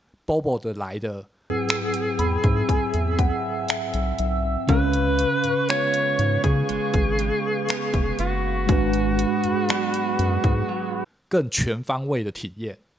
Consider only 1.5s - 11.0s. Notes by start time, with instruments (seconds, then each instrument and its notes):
Already playing: tine electric piano G#2 F#3 C4 E4 B4, analog synth pad C4 F#5 E6, alto saxophone G#4
1.69 finger snap, closed hi-hat
1.94 closed hi-hat
2.19 analog synth bass E2, analog synth pad E5, tine electric piano B5, closed hi-hat
2.44 analog synth bass G#2, kick, closed hi-hat
2.69 analog synth bass E2, tine electric piano G#5, kick, closed hi-hat
2.94 analog synth bass E2, closed hi-hat
3.19 tine electric piano F#5, kick, closed hi-hat
3.69 tine electric piano E5, finger snap, closed hi-hat
3.94 analog synth bass B1, closed hi-hat
4.19 analog synth bass B1, tine electric piano E5, closed hi-hat
4.67 analog synth bass C#2, tine electric piano C#3 C#4 F5, clean electric guitar C#3, analog synth pad B4 F5 C#6, alto saxophone B4, kick, closed hi-hat
4.72 tine electric piano A4
4.78 tine electric piano B4
4.93 closed hi-hat
5.19 closed hi-hat
5.44 analog synth bass G#2, closed hi-hat
5.69 clean electric guitar G#3 B3 F4, alto saxophone C#5, finger snap, closed hi-hat
5.94 closed hi-hat
6.19 analog synth bass G#2, closed hi-hat
6.44 analog synth bass C#3, alto saxophone G#4, kick, closed hi-hat
6.69 analog synth bass G#1, clean electric guitar G#3, closed hi-hat
6.94 analog synth bass G#1, kick, closed hi-hat
7.19 clean electric guitar G#3, closed hi-hat
7.69 clean electric guitar G#3 B3, finger snap, closed hi-hat
7.94 analog synth bass F1, kick, closed hi-hat
8.19 analog synth bass F#1, clean electric guitar B3, alto saxophone F#4, closed hi-hat
8.67 analog synth bass G#1, clean electric guitar G#2, tine electric piano G#3 D4 F#4, analog synth pad G#4 F#5 B5, kick, closed hi-hat
8.72 tine electric piano B4
8.93 closed hi-hat
9.19 closed hi-hat
9.44 analog synth bass F#2, closed hi-hat
9.69 clean electric guitar F#3 B3 D4, finger snap, closed hi-hat
9.94 closed hi-hat
10.19 analog synth bass F#2, closed hi-hat
10.44 analog synth bass G#2, kick, closed hi-hat
10.69 clean electric guitar F#3